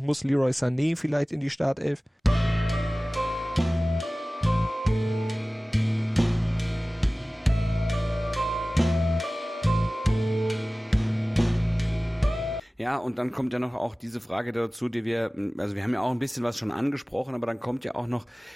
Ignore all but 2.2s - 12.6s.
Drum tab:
CC |x-----------|------------|
RD |-xxxxxxxxxxx|xxxxxxxxxxxx|
SD |---o-----o--|---o----oo--|
BD |o-----o----o|o-----o-o--o|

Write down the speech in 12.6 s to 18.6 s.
Ja, und dann kommt ja noch auch diese Frage dazu, die wir, also wir haben ja auch ein bisschen was schon angesprochen, aber dann kommt ja auch noch